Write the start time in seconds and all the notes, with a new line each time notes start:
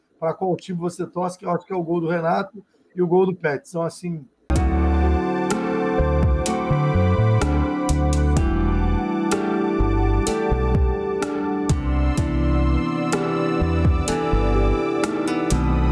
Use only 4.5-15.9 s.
4.55 D2 D3 F#3 C4 E4 F#4 C5 F#5 A5 D6, kick, closed hi-hat
5.03 F#4
5.50 A3 C4 F#4 A4, cross-stick, closed hi-hat
5.98 D2 C5
6.23 kick
6.46 A3 C4 F#4 B5, closed hi-hat
6.70 D3
6.94 F#2
7.18 A2
7.41 D2 C4 D4, cross-stick, closed hi-hat
7.89 D2, closed hi-hat
8.13 closed hi-hat
8.36 E1 E3 G3 A3 D4 E4 F#4 G4 A5 D6, kick, closed hi-hat
9.32 A3 D4 G4, cross-stick, closed hi-hat
9.80 G1
10.27 A3 D4 G4 A4, muted fingered electric bass stroke, closed hi-hat
10.51 B1
10.74 G4, kick
11.22 D4, cross-stick, closed hi-hat
11.69 C2 C3 B3 D5 C6 E6, kick, closed hi-hat
12.17 C2 C3 E3 B3 D4 E4, kick, closed hi-hat
13.12 E3 B3 D4 G4, cross-stick, closed hi-hat
13.61 E2 D6
13.85 kick
14.08 E3 B3 D4 A4, muted fingered electric bass stroke, closed hi-hat
14.32 G1
14.55 G4
15.03 A3 D#4, cross-stick, closed hi-hat
15.27 B3
15.50 B1 B2 D#3 A3 C4 A4 B5 D#6, closed hi-hat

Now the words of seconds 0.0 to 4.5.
para qual time você torce, que eu acho que é o gol do Renato e o gol do Pet. São assim,